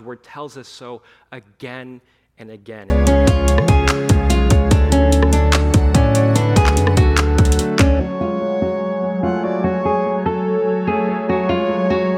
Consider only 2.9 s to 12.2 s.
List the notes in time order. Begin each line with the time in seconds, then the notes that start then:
Already playing: C#2 C#3 F3 G#3 B3 F4 C#5 D5 G#5
3.07 C#3 C#4 C#5, closed hi-hat
3.27 C#2 F3 F4, kick, closed hi-hat
3.48 C#3, closed hi-hat
3.58 F3, cross-stick
3.68 C#2 C#3 G#4, kick, closed hi-hat
3.88 clap, closed hi-hat
4.09 C#2 F3, kick, closed hi-hat
4.30 B1 G#3 F4, closed hi-hat
4.50 C#2 C#5, kick, closed hi-hat
4.71 D2 D3 D4 F#4 A4 F#5, kick, closed hi-hat
4.91 F#3 C#4, closed hi-hat
5.12 D3, closed hi-hat
5.23 cross-stick
5.33 D3 D4, closed hi-hat
5.53 clap, closed hi-hat
5.74 D2 F#3, kick, closed hi-hat
5.94 A2 A3 C#4 D5, kick, closed hi-hat
6.15 C#5 D5, closed hi-hat
6.35 D3 D4 B4, closed hi-hat
6.56 D2 F#3 G#4, kick, closed hi-hat
6.66 clap
6.77 F#2 D3, closed hi-hat
6.87 cross-stick
6.97 D2 D3 F#4 A4, kick, closed hi-hat
7.17 clap, closed hi-hat
7.38 D2 F#3, kick, closed hi-hat
7.45 closed hi-hat
7.52 closed hi-hat
7.59 A3, closed hi-hat
7.79 D2 C#4 D5, kick, clap, closed hi-hat
8.00 F#3 F#4 C#5 G#5
8.20 G#3 F4
8.41 F#3
8.62 F#3 F#4
9.03 G#3
9.23 A3 F4 F#5
9.44 F#4 D5
9.64 F#3 F#4 C#5
9.85 G#4
10.06 F#3
10.25 F#3 A4
10.87 A3 G#4
11.08 G#4
11.29 F#3 F#4 C#5
11.49 G#3 F4
11.69 F#3
11.90 F#3 F#4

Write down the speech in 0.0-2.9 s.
word tells us so again and again.